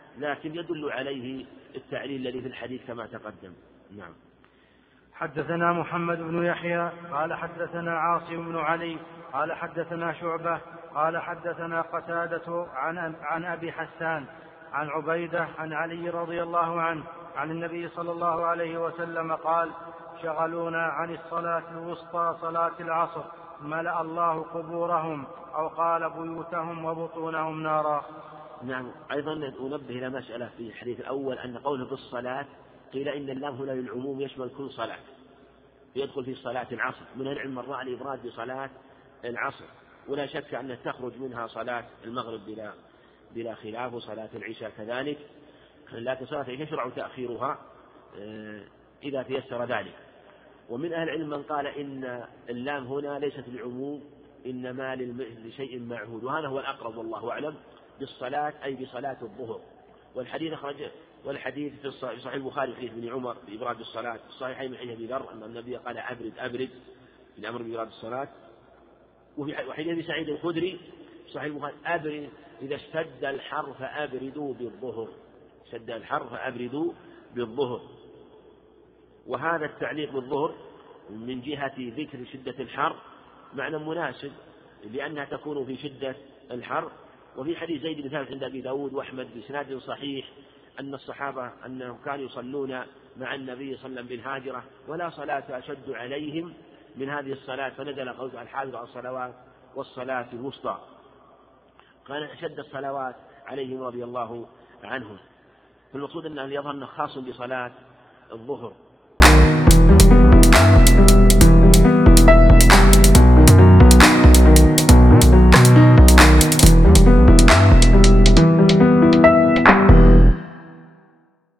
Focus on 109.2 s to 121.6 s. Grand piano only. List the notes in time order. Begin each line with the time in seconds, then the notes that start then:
Already playing: B2 D#3 F#3 B3 D#4
109.24 D#3
109.67 E3
109.89 G3
110.11 B3
110.32 E4
110.54 E5
110.98 G3
111.41 E3
111.63 G3
111.85 B3
112.06 E4
112.28 E5
112.71 G3
113.15 B2
113.37 D#3
113.58 F#3
113.80 B3
114.02 D#4
114.46 D#3
114.89 B2
115.11 D#3
115.32 F#3
115.54 B3
115.76 D#4
116.19 D#3
116.63 E3
116.84 G3
117.06 B3
117.28 E4
117.50 E5
117.93 G3
118.37 E3
118.59 G3
118.80 B3
119.02 E4
119.24 E5
119.67 G3
119.89 E3 G3 B3 E4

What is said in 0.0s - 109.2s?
لكن يدل عليه التعليل الذي في الحديث كما تقدم. نعم. حدثنا محمد بن يحيى قال حدثنا عاصم بن علي قال حدثنا شعبة قال حدثنا قتادة عن عن أبي حسان عن عبيدة عن علي رضي الله عنه عن النبي صلى الله عليه وسلم قال شغلونا عن الصلاة الوسطى صلاة العصر ملأ الله قبورهم أو قال بيوتهم وبطونهم نارا. نعم أيضا أنبه إلى مسألة في الحديث الأول أن قوله بالصلاة قيل إن اللام هنا للعموم يشمل كل صلاة. يدخل في صلاة العصر. من العلم من رأى الإبراد بصلاة العصر. ولا شك أن تخرج منها صلاة المغرب بلا بلا خلاف وصلاة العشاء كذلك. لكن صلاة العشاء يشرع تأخيرها آه، إذا تيسر ذلك. ومن أهل العلم من قال إن اللام هنا ليست للعموم إنما لشيء معهود. وهذا هو الأقرب والله أعلم بالصلاة أي بصلاة الظهر. والحديث أخرج والحديث في صحيح البخاري حديث ابن عمر بإبراد الصلاة في الصحيحين من حديث أبي ذر أن النبي قال أبرد أبرد في الأمر بإبراد الصلاة. وفي حديث أبي سعيد الخدري صحيح البخاري أبرد إذا اشتد الحر فأبردوا بالظهر. اشتد الحر فأبردوا بالظهر. وهذا التعليق بالظهر من جهة ذكر شدة الحر معنى مناسب لأنها تكون في شدة الحر وفي حديث زيد بن ثابت عند أبي داود وأحمد بإسناد صحيح أن الصحابة أنهم كانوا يصلون مع النبي صلى الله عليه وسلم بالهاجرة ولا صلاة أشد عليهم من هذه الصلاة فنزل قول الحافظ على الصلوات والصلاة الوسطى. كان أشد الصلوات عليهم رضي الله عنهم. فالمقصود أنه يظهر خاص بصلاة الظهر.